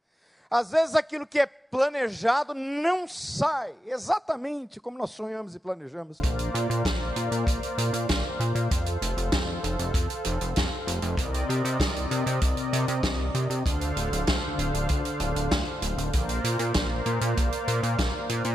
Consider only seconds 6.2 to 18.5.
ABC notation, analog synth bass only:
X:1
M:4/4
L:1/16
Q:1/4=97
K:Bb
V:1 name="Analog synth bass" clef=bass
B,,,2 B,, B,, B,,,2 B,, B,, B,,, z B,, B,, B,,, z B,, B,, | F,,2 F,,, F,,, F,,2 F,,, F,,, F,, z F,,, F,,, F,, z F,,, F,,, | C,,2 C, C, C,,2 C, C, C,, z C, C, C,,2 C, C, | D,,2 D,,, D,,, D,,2 D,,, D,,, D,, z D,,, D,,, D,, z D,,, D,,, |
B,,,2 B,, B,, B,,,2 B,, B,, B,,, z B,, B,, B,,, z B,, B,, |]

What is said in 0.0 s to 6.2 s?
Às vezes aquilo que é planejado não sai exatamente como nós sonhamos e planejamos.